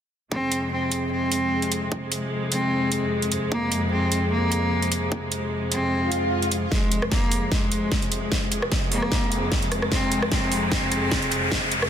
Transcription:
0.32 F2 C3 G#3 C4, kick
0.52 closed hi-hat
0.72 C4
0.92 closed hi-hat
1.12 C4
1.32 closed hi-hat
1.62 closed hi-hat
1.72 closed hi-hat
1.92 kick
2.12 closed hi-hat
2.52 C4, closed hi-hat
2.92 closed hi-hat
3.22 closed hi-hat
3.32 closed hi-hat
3.52 A#3, kick
3.72 closed hi-hat
3.92 C4
4.12 closed hi-hat
4.32 A#3
4.52 closed hi-hat
4.82 closed hi-hat
4.92 closed hi-hat
5.12 kick
5.32 closed hi-hat
5.72 C4, closed hi-hat
5.92 swell
6.12 closed hi-hat
6.42 closed hi-hat
6.52 closed hi-hat
6.72 F2 C3 G#3, kick, snare, riser
6.92 closed hi-hat
7.02 cross-stick
7.12 A#3, kick, snare
7.32 open hi-hat
7.52 G#3, kick, snare
7.72 closed hi-hat
7.92 kick, snare
8.02 closed hi-hat
8.12 closed hi-hat
8.32 kick, snare
8.52 closed hi-hat
8.62 cross-stick
8.72 kick, snare
8.92 A#3, open hi-hat
9.02 cross-stick
9.12 kick, snare
9.32 closed hi-hat
9.52 kick, snare
9.62 closed hi-hat
9.72 cross-stick, closed hi-hat
9.82 cross-stick
9.92 C4, kick, snare
10.12 closed hi-hat
10.22 cross-stick
10.32 C4, kick, snare
10.52 open hi-hat
10.72 C4, kick, snare
10.92 closed hi-hat
11.12 kick, snare
11.22 closed hi-hat
11.32 closed hi-hat
11.52 kick, snare
11.72 closed hi-hat
11.82 cross-stick

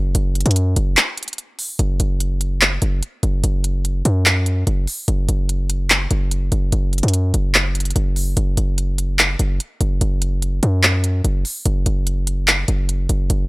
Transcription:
Already playing: F#1
0.15 F#1, closed hi-hat
0.35 closed hi-hat
0.41 closed hi-hat
0.46 F#2, closed hi-hat
0.51 closed hi-hat
0.56 closed hi-hat
0.76 F#1, closed hi-hat
0.97 clap, closed hi-hat
1.18 closed hi-hat
1.23 closed hi-hat
1.28 closed hi-hat
1.33 closed hi-hat
1.38 closed hi-hat
1.59 open hi-hat
1.79 F#1, closed hi-hat
2.00 F#1, closed hi-hat
2.20 closed hi-hat
2.41 closed hi-hat
2.61 clap, closed hi-hat
2.82 F#1, closed hi-hat
3.03 closed hi-hat
3.23 F#1, closed hi-hat
3.44 F#1, closed hi-hat
3.64 closed hi-hat
3.85 closed hi-hat
4.05 F#2, closed hi-hat
4.26 clap, closed hi-hat
4.46 closed hi-hat
4.67 F#1, closed hi-hat
4.87 open hi-hat
5.08 F#1, closed hi-hat
5.29 F#1, closed hi-hat
5.49 closed hi-hat
5.70 closed hi-hat
5.90 clap, closed hi-hat
6.11 F#1, closed hi-hat
6.31 closed hi-hat
6.52 F#1, closed hi-hat
6.72 F#1, closed hi-hat
6.93 closed hi-hat
6.98 closed hi-hat
7.03 F#2, closed hi-hat
7.08 closed hi-hat
7.14 closed hi-hat
7.34 F#1, closed hi-hat
7.55 clap, closed hi-hat
7.75 closed hi-hat
7.80 closed hi-hat
7.85 closed hi-hat
7.91 closed hi-hat
7.96 F#1, closed hi-hat
8.16 open hi-hat
8.37 F#1, closed hi-hat
8.57 F#1, closed hi-hat
8.78 closed hi-hat
8.98 closed hi-hat
9.19 clap, closed hi-hat
9.39 F#1, closed hi-hat
9.60 closed hi-hat
9.81 F#1, closed hi-hat
10.01 F#1, closed hi-hat
10.22 closed hi-hat
10.42 closed hi-hat
10.63 F#2, closed hi-hat
10.83 clap, closed hi-hat
11.04 closed hi-hat
11.24 F#1, closed hi-hat
11.45 open hi-hat
11.66 F#1, closed hi-hat
11.86 F#1, closed hi-hat
12.07 closed hi-hat
12.27 closed hi-hat
12.48 clap, closed hi-hat
12.68 F#1, closed hi-hat
12.89 closed hi-hat
13.09 F#1, closed hi-hat
13.30 F#1, closed hi-hat

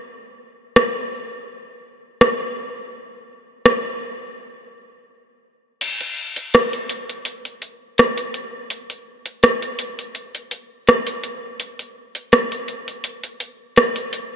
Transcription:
0.76 cross-stick
2.21 cross-stick
3.66 cross-stick
5.81 closed hi-hat, crash
6.01 closed hi-hat
6.36 closed hi-hat
6.54 cross-stick, closed hi-hat
6.73 closed hi-hat
6.89 closed hi-hat
7.09 closed hi-hat
7.25 closed hi-hat
7.45 closed hi-hat
7.62 closed hi-hat
7.98 cross-stick, closed hi-hat
8.18 closed hi-hat
8.34 closed hi-hat
8.70 closed hi-hat
8.90 closed hi-hat
9.26 closed hi-hat
9.43 cross-stick, closed hi-hat
9.62 closed hi-hat
9.79 closed hi-hat
9.99 closed hi-hat
10.15 closed hi-hat
10.35 closed hi-hat
10.51 closed hi-hat
10.87 cross-stick, closed hi-hat
11.07 closed hi-hat
11.24 closed hi-hat
11.60 closed hi-hat
11.79 closed hi-hat
12.15 closed hi-hat
12.32 cross-stick, closed hi-hat
12.52 closed hi-hat
12.68 closed hi-hat
12.88 closed hi-hat
13.04 closed hi-hat
13.24 closed hi-hat
13.40 closed hi-hat
13.76 cross-stick, closed hi-hat
13.96 closed hi-hat
14.13 closed hi-hat

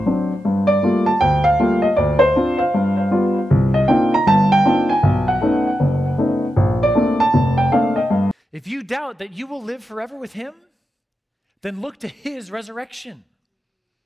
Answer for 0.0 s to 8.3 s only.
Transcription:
Already playing: C5
0.06 F#3 C4 D4
0.45 G2
0.67 D5
0.83 G3 A3 A#3 F4
1.06 A5
1.21 D2 G5
1.44 F5
1.59 G3 A3 A#3 F4
1.82 D#5
1.96 D2 D5
2.19 C5
2.36 C4 D4 F4
2.59 F5
2.74 G2
3.11 G3 B3 F4
3.51 C2
3.74 D#5
3.88 A#3 C4 D4 D#4 F4 G5
4.14 A#5
4.27 G1 G2 A5
4.52 G5
4.65 A#3 C4 D4 D#4 F4
4.89 G#5
5.03 B1
5.28 F#5
5.41 A3 B3 C#4 D#4
5.80 F#1
6.18 A3 B3 C#4 D#4
6.57 A#1
6.83 D5
6.95 A3 A#3 C4 D4
7.20 A5
7.34 F1
7.58 G5
7.72 A3 A#3 C4 D4 F5
7.96 D#5
8.10 G2

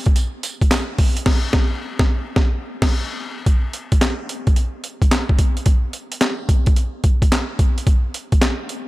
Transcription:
0.06 kick, closed hi-hat
0.16 closed hi-hat, tambourine
0.43 closed hi-hat, tambourine
0.61 kick, closed hi-hat
0.71 snare, clap, closed hi-hat, tambourine
0.98 kick, open hi-hat
1.17 closed hi-hat
1.26 kick, snare, crash
1.53 kick, snare
1.99 kick, snare
2.36 kick, snare
2.82 kick, snare, crash
3.46 kick, closed hi-hat
3.73 closed hi-hat
3.92 kick, closed hi-hat
4.01 snare, clap, closed hi-hat
4.29 closed hi-hat
4.47 kick, closed hi-hat
4.56 closed hi-hat
4.84 closed hi-hat
5.02 kick, closed hi-hat
5.11 snare, clap, closed hi-hat
5.29 kick
5.39 kick, closed hi-hat
5.57 closed hi-hat
5.66 kick, closed hi-hat
5.93 closed hi-hat
6.12 closed hi-hat
6.21 snare, clap, closed hi-hat
6.49 kick, closed hi-hat
6.66 kick, closed hi-hat
6.76 closed hi-hat
7.04 kick, closed hi-hat
7.22 kick, closed hi-hat
7.32 snare, clap, closed hi-hat
7.59 kick, closed hi-hat
7.78 closed hi-hat
7.87 kick, closed hi-hat
8.14 closed hi-hat
8.32 kick, closed hi-hat
8.42 snare, clap, closed hi-hat
8.69 closed hi-hat

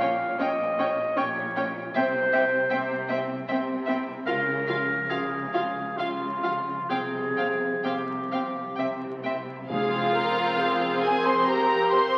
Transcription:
Already playing: A#1 A#2 C#4 F4 A#4 C#5 F5
0.00 G3 C#5 G5
0.39 A#1 A#2 C#4 G4 C#5 D#5 G5
0.78 C#4 C#5 G5
1.17 A#1 A#2 C#4 G4 C#5 G5
1.56 C#4 C#5 G5
1.94 C2 C3 C4 C5 E5 G5
2.33 C4 E5 G5
2.70 C2 C3 C4 G4 C5 E5 G5
3.09 C4 E5 G5
3.48 C2 C3 C4 C5 E5 G5
3.86 C4 E4 E5 G5
4.26 C#2 C#3 F4 A#4 F5
4.67 F3 F4 F5
5.09 C#2 C#3 F4 G#4 F5
5.54 F4 F5
5.97 C#2 C#3 F4 F5
6.43 F3 F4 F5
6.90 C2 C3 C4 G#4 F5 G5
7.37 F3 C4 F5 G5
7.84 C2 C3 C4 G4 C5 F5 G5
8.32 C4 F5 G5
8.77 C2 C3 C4 E5 G5
9.23 C4 E4 C5 E5 G5
9.70 F1 F2 C4 F4 G#4 F5
10.14 G#3 A#4 C5
10.58 G#4 A#4 C5
11.03 G#4 G#5
11.25 C5 C6
11.46 G4 A#4 F5 A#5
11.91 C5 C6

